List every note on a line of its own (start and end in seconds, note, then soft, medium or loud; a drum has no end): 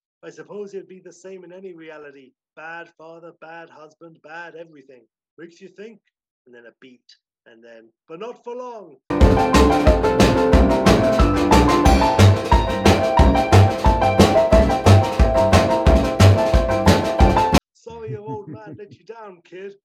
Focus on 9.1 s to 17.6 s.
9.10 9.20 B3 medium
9.10 9.21 D4 medium
9.10 9.20 G4 medium
9.20 9.32 F1 loud
9.20 9.35 F2 medium
9.20 9.35 C3 loud
9.20 9.37 F3 medium
9.20 9.37 C4 medium
9.20 9.37 D#4 medium
9.20 9.35 A4 loud
9.20 9.30 C5 medium
9.20 9.30 F5 medium
9.20 9.31 A5 medium
9.20 kick loud
9.20 snare soft
9.30 snare soft
9.36 9.52 F2 medium
9.36 9.52 C3 loud
9.36 9.53 C4 soft
9.36 9.53 D#4 medium
9.36 9.53 A4 medium
9.36 9.47 C5 medium
9.36 9.47 F5 medium
9.36 9.53 G5 medium
9.36 9.47 A5 medium
9.36 muted upright bass stroke medium
9.36 snare soft
9.53 9.65 C2 medium
9.53 9.68 F2 medium
9.53 9.68 D3 loud
9.53 9.70 F3 medium
9.53 9.70 C4 medium
9.53 9.70 D#4 medium
9.53 9.69 A4 medium
9.53 9.63 C5 medium
9.53 9.64 F5 medium
9.53 9.64 A5 medium
9.53 9.69 C6 medium
9.53 snare loud
9.53 hi-hat pedal medium
9.69 9.84 F2 medium
9.69 9.85 D3 medium
9.69 9.85 C4 soft
9.69 9.85 D#4 medium
9.69 9.87 A4 medium
9.69 9.80 C5 medium
9.69 9.80 F5 medium
9.69 9.86 G5 medium
9.69 9.81 C6 medium
9.69 muted upright bass stroke medium
9.69 snare soft
9.79 snare soft
9.85 9.98 D2 loud
9.85 10.00 F2 medium
9.85 10.01 C3 medium
9.85 10.02 F3 medium
9.85 10.03 C4 medium
9.85 10.02 D#4 medium
9.85 10.00 A4 medium
9.85 9.96 C5 medium
9.85 10.02 D#5 loud
9.85 9.97 F5 medium
9.85 9.97 A5 medium
9.85 kick loud
9.85 snare soft
10.02 10.14 C2 loud
10.02 10.17 F2 medium
10.02 10.18 C3 loud
10.02 10.18 C4 soft
10.02 10.19 D#4 medium
10.02 10.19 A4 medium
10.02 11.00 A4 medium
10.02 10.13 C5 medium
10.02 10.13 F5 medium
10.02 10.13 A5 loud
10.02 snare soft
10.18 10.31 A1 medium
10.18 10.34 F2 medium
10.18 10.34 C3 loud
10.18 10.36 F3 medium
10.18 10.36 C4 medium
10.18 10.35 D#4 medium
10.18 10.34 A4 medium
10.18 10.29 C5 loud
10.18 10.30 F5 loud
10.18 10.30 A5 loud
10.18 snare loud
10.18 hi-hat pedal loud
10.35 10.51 F2 medium
10.35 10.51 C3 loud
10.35 10.53 C4 medium
10.35 10.53 D#4 medium
10.35 10.52 A4 medium
10.35 10.46 C5 medium
10.35 10.46 F5 medium
10.35 10.46 A5 medium
10.35 muted upright bass stroke medium
10.35 snare soft
10.52 10.64 C2 loud
10.52 10.69 C3 medium
10.52 10.67 C3 loud
10.52 10.69 G3 medium
10.52 10.68 G3 loud
10.52 10.70 A#3 loud
10.52 10.70 E4 medium
10.52 10.68 G4 loud
10.52 10.62 C5 loud
10.52 10.62 E5 medium
10.52 10.63 G5 loud
10.52 kick loud
10.52 snare soft
10.69 10.84 C3 medium
10.69 10.84 G3 medium
10.69 10.85 A#3 medium
10.69 10.86 E4 medium
10.69 10.86 G4 medium
10.69 10.79 C5 medium
10.69 10.79 E5 medium
10.69 10.80 A#5 medium
10.69 muted upright bass stroke medium
10.69 snare soft
10.85 10.97 A1 loud
10.85 11.00 C3 medium
10.85 11.02 C3 loud
10.85 11.03 G3 medium
10.85 11.01 A3 loud
10.85 11.03 A#3 loud
10.85 11.02 E4 loud
10.85 11.01 G4 loud
10.85 10.95 C5 medium
10.85 10.96 E5 medium
10.85 10.96 G5 loud
10.85 snare loud
10.85 hi-hat pedal medium
11.01 11.17 C3 medium
11.01 11.17 A3 medium
11.01 11.19 A#3 soft
11.01 11.20 E4 soft
11.01 11.19 G4 medium
11.01 11.12 C5 medium
11.01 11.12 E5 medium
11.01 11.12 G5 loud
11.01 muted upright bass stroke medium
11.01 snare soft
11.12 snare soft
11.18 11.31 G1 medium
11.18 11.34 G2 medium
11.18 11.34 D3 medium
11.18 11.36 F3 medium
11.18 11.36 B3 medium
11.18 11.35 F4 medium
11.18 11.33 G4 medium
11.18 11.28 B4 medium
11.18 11.29 D5 medium
11.18 11.29 G5 medium
11.18 11.51 E6 loud
11.18 kick loud
11.18 snare soft
11.34 11.47 D2 medium
11.34 11.51 G2 medium
11.34 11.51 D3 loud
11.34 11.51 F3 soft
11.34 11.52 B3 soft
11.34 11.52 F4 medium
11.34 11.52 G4 medium
11.34 11.45 B4 loud
11.34 11.45 D5 medium
11.34 11.45 G5 loud
11.34 snare soft
11.51 11.63 B1 medium
11.51 11.69 G2 medium
11.51 11.67 G2 medium
11.51 11.67 D3 medium
11.51 11.69 D3 medium
11.51 11.69 F3 loud
11.51 11.69 B3 medium
11.51 11.69 F4 medium
11.51 11.67 G4 medium
11.51 11.62 B4 medium
11.51 11.62 D5 medium
11.51 11.62 G5 loud
11.51 11.83 A5 loud
11.51 11.69 D6 medium
11.51 snare loud
11.51 hi-hat pedal medium
11.67 11.84 G2 medium
11.67 11.84 D3 loud
11.67 11.85 B3 soft
11.67 11.86 F4 medium
11.67 11.85 G4 medium
11.67 11.78 B4 medium
11.67 11.79 D5 medium
11.67 11.79 G5 medium
11.67 11.85 C6 loud
11.67 snare medium
11.72 11.85 F3 soft
11.83 11.97 C2 loud
11.83 12.02 C3 medium
11.83 12.02 G3 medium
11.83 12.02 A#3 medium
11.83 12.01 E4 medium
11.83 12.00 G4 medium
11.83 11.94 C5 medium
11.83 11.95 E5 medium
11.83 11.95 G5 medium
11.83 12.03 G5 loud
11.83 kick loud
11.83 snare soft
11.83 crash loud
12.00 12.18 A#3 soft
12.00 12.18 E4 soft
12.00 12.18 G4 medium
12.00 12.11 C5 medium
12.00 12.12 E5 medium
12.00 12.33 A5 loud
12.00 12.12 A#5 medium
12.00 muted upright bass stroke medium
12.00 snare soft
12.17 12.30 G2 medium
12.17 12.35 C3 medium
12.17 12.36 G3 medium
12.17 12.36 A#3 medium
12.17 12.35 E4 medium
12.17 12.33 G4 medium
12.17 12.28 C5 medium
12.17 12.28 E5 medium
12.17 12.28 G5 medium
12.17 snare loud
12.17 hi-hat pedal medium
12.33 12.52 E4 soft
12.33 12.52 G4 soft
12.33 12.44 C5 medium
12.33 12.45 E5 medium
12.33 12.45 G5 medium
12.33 snare soft
12.37 12.51 A#3 soft
12.44 snare soft
12.51 12.63 A2 loud
12.51 12.68 G3 medium
12.51 12.69 A#3 medium
12.51 12.68 E4 medium
12.51 12.66 G4 medium
12.51 12.61 C5 medium
12.51 12.62 E5 medium
12.51 12.62 A5 medium
12.51 12.86 A#5 loud
12.51 kick loud
12.51 snare soft
12.67 12.80 G2 loud
12.67 12.85 A#3 soft
12.67 12.85 E4 soft
12.67 12.85 G4 medium
12.67 12.78 C5 medium
12.67 12.78 E5 medium
12.67 12.78 G5 loud
12.67 snare soft
12.84 12.97 E2 medium
12.84 13.02 C3 medium
12.84 13.02 G3 medium
12.84 13.03 A#3 medium
12.84 13.02 E4 medium
12.84 13.00 G4 medium
12.84 12.95 C5 medium
12.84 12.95 E5 medium
12.84 12.95 G5 medium
12.84 13.20 G5 medium
12.84 snare loud
12.84 hi-hat pedal medium
13.01 13.18 A#3 soft
13.01 13.18 E4 medium
13.01 13.18 G4 medium
13.01 13.11 C5 medium
13.01 13.12 E5 medium
13.01 13.12 G5 medium
13.01 muted upright bass stroke medium
13.01 snare soft
13.17 13.30 C2 loud
13.17 13.35 C3 medium
13.17 13.35 G3 medium
13.17 13.36 A#3 medium
13.17 13.34 E4 medium
13.17 13.32 G4 medium
13.17 13.28 C5 medium
13.17 13.28 E5 medium
13.17 13.29 G5 medium
13.17 13.35 A#5 loud
13.17 kick loud
13.17 snare soft
13.34 13.51 A#3 soft
13.34 13.51 E4 soft
13.34 13.51 G4 medium
13.34 13.45 C5 medium
13.34 13.45 E5 medium
13.34 13.66 G5 loud
13.34 13.45 G5 medium
13.34 muted upright bass stroke medium
13.34 snare soft
13.51 13.63 G2 medium
13.51 13.68 C3 medium
13.51 13.69 G3 medium
13.51 13.69 A#3 medium
13.51 13.68 E4 medium
13.51 13.66 G4 medium
13.51 13.62 C5 medium
13.51 13.62 E5 medium
13.51 13.62 A5 medium
13.51 snare loud
13.51 hi-hat pedal medium
13.67 13.83 A#3 soft
13.67 13.84 E4 medium
13.67 13.85 G4 medium
13.67 13.78 C5 medium
13.67 13.78 E5 medium
13.67 13.79 G5 medium
13.67 muted upright bass stroke medium
13.67 snare soft
13.78 snare soft
13.83 13.97 A2 medium
13.83 14.01 G3 medium
13.83 14.02 A#3 medium
13.83 14.02 E4 medium
13.83 14.00 G4 medium
13.83 13.95 C5 medium
13.83 13.95 E5 medium
13.83 13.95 G5 medium
13.83 14.02 A5 loud
13.83 kick loud
13.83 snare soft
14.01 14.13 G2 medium
14.01 14.17 A#3 soft
14.01 14.18 E4 medium
14.01 14.18 G4 medium
14.01 14.11 C5 loud
14.01 14.12 E5 medium
14.01 14.33 G5 loud
14.01 14.12 G5 loud
14.01 snare soft
14.17 14.30 E2 medium
14.17 14.35 C3 medium
14.17 14.35 G3 medium
14.17 14.35 A#3 medium
14.17 14.34 E4 loud
14.17 14.32 G4 medium
14.17 14.28 C5 medium
14.17 14.29 E5 medium
14.17 14.29 G5 medium
14.17 snare loud
14.17 hi-hat pedal loud
14.33 14.51 A#3 medium
14.33 14.51 E4 medium
14.33 14.51 G4 medium
14.33 14.45 C5 medium
14.33 14.50 E5 medium
14.33 14.45 E5 medium
14.33 14.45 A#5 medium
14.33 muted upright bass stroke medium
14.33 snare soft
14.50 14.63 C2 medium
14.50 14.68 C3 medium
14.50 14.68 G3 medium
14.50 14.69 A#3 medium
14.50 14.68 E4 medium
14.50 14.66 G4 medium
14.50 14.61 C5 medium
14.50 14.62 E5 medium
14.50 14.69 E5 loud
14.50 14.62 A5 medium
14.50 kick loud
14.50 snare soft
14.61 snare soft
14.67 14.83 A#3 soft
14.67 14.84 E4 medium
14.67 14.84 G4 medium
14.67 14.78 C5 medium
14.67 14.79 E5 medium
14.67 14.79 G5 medium
14.67 15.98 G5 medium
14.67 muted upright bass stroke medium
14.67 snare soft
14.84 14.97 G2 medium
14.84 15.01 C3 medium
14.84 15.02 G3 medium
14.84 15.02 A#3 medium
14.84 15.01 E4 medium
14.84 14.99 G4 medium
14.84 14.95 C5 medium
14.84 14.95 E5 medium
14.84 14.95 A5 medium
14.84 snare loud
14.84 hi-hat pedal medium
15.00 15.17 A#3 soft
15.00 15.18 E4 soft
15.00 15.18 G4 medium
15.00 15.12 C5 medium
15.00 15.12 E5 medium
15.00 15.12 A#5 medium
15.00 muted upright bass stroke medium
15.00 snare soft
15.11 snare soft
15.17 15.30 A2 medium
15.17 15.34 G3 medium
15.17 15.35 A#3 medium
15.17 15.35 E4 medium
15.17 15.33 G4 medium
15.17 15.28 C5 medium
15.17 15.29 E5 medium
15.17 15.29 G5 medium
15.17 kick loud
15.17 snare soft
15.34 15.47 G2 loud
15.34 15.51 A#3 medium
15.34 15.52 E4 medium
15.34 15.51 G4 medium
15.34 15.45 C5 loud
15.34 15.45 E5 loud
15.34 15.45 A#5 loud
15.34 snare soft
15.51 15.63 E2 medium
15.51 15.68 C3 medium
15.51 15.69 G3 medium
15.51 15.69 A#3 medium
15.51 15.69 E4 loud
15.51 15.68 G4 loud
15.51 15.62 C5 loud
15.51 15.62 E5 loud
15.51 15.62 G5 loud
15.51 snare loud
15.51 hi-hat pedal medium
15.68 15.86 E4 medium
15.68 15.86 G4 medium
15.68 15.79 C5 loud
15.68 15.79 E5 medium
15.68 15.79 A#5 loud
15.68 muted upright bass stroke medium
15.68 snare soft
15.72 15.85 A#3 medium
15.85 15.97 C2 medium
15.85 16.02 C3 medium
15.85 16.02 G3 medium
15.85 16.03 A#3 loud
15.85 16.03 E4 loud
15.85 16.02 G4 loud
15.85 15.95 C5 loud
15.85 15.96 E5 medium
15.85 15.96 G5 loud
15.85 kick loud
15.85 snare soft
15.95 snare soft
16.02 16.19 A#3 medium
16.02 16.19 E4 medium
16.02 16.19 G4 medium
16.02 16.13 C5 medium
16.02 16.13 E5 medium
16.02 16.13 G5 medium
16.02 muted upright bass stroke medium
16.02 snare soft
16.19 16.30 G2 medium
16.19 16.36 C3 medium
16.19 16.36 G3 medium
16.19 16.36 A#3 medium
16.19 16.35 E4 medium
16.19 16.34 G4 loud
16.19 16.29 C5 medium
16.19 16.29 E5 medium
16.19 16.30 G5 medium
16.19 snare loud
16.19 hi-hat pedal medium
16.35 16.52 A#3 soft
16.35 16.52 E4 medium
16.35 16.52 G4 medium
16.35 16.46 C5 medium
16.35 16.46 E5 medium
16.35 16.46 A5 medium
16.35 snare soft
16.45 snare soft
16.51 16.64 A2 medium
16.51 16.69 G3 medium
16.51 16.69 A#3 medium
16.51 16.69 E4 medium
16.51 16.68 G4 medium
16.51 16.62 C5 medium
16.51 16.63 E5 medium
16.51 16.63 G5 loud
16.51 kick loud
16.51 snare soft
16.68 16.80 G2 medium
16.68 16.85 A#3 medium
16.68 16.85 E4 medium
16.68 16.86 G4 medium
16.68 16.79 C5 loud
16.68 16.79 E5 medium
16.68 16.79 G5 loud
16.68 snare soft
16.85 16.97 E2 medium
16.85 17.02 C3 medium
16.85 17.02 G3 medium
16.85 17.03 A#3 medium
16.85 17.02 E4 medium
16.85 17.00 G4 medium
16.85 16.96 C5 medium
16.85 16.96 E5 medium
16.85 16.96 G5 loud
16.85 17.20 A5 medium
16.85 snare loud
16.85 hi-hat pedal medium
17.01 17.18 A#3 soft
17.01 17.19 E4 soft
17.01 17.18 G4 medium
17.01 17.12 C5 medium
17.01 17.12 E5 medium
17.01 17.12 G5 medium
17.01 muted upright bass stroke medium
17.01 snare soft
17.18 17.31 F1 loud
17.18 17.35 F3 medium
17.18 17.35 C4 medium
17.18 17.35 D#4 medium
17.18 17.33 A4 loud
17.18 17.29 C5 medium
17.18 17.29 F5 medium
17.18 17.34 G5 medium
17.18 17.29 A5 medium
17.18 kick loud
17.18 snare soft
17.29 snare soft
17.35 17.51 C4 soft
17.35 17.52 D#4 soft
17.35 17.52 A4 medium
17.35 17.46 C5 medium
17.35 17.46 F5 medium
17.35 17.46 G5 medium
17.35 17.58 A5 loud
17.35 muted upright bass stroke medium
17.35 snare soft
17.52 17.58 C2 loud
17.52 17.58 F3 medium
17.52 17.58 C4 medium
17.52 17.58 D#4 medium
17.52 17.58 A4 medium
17.52 17.58 C5 medium
17.52 17.58 F5 medium
17.52 17.58 G5 medium
17.52 snare loud
17.52 hi-hat pedal medium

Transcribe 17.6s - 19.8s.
Sorry your old man let you down, kid.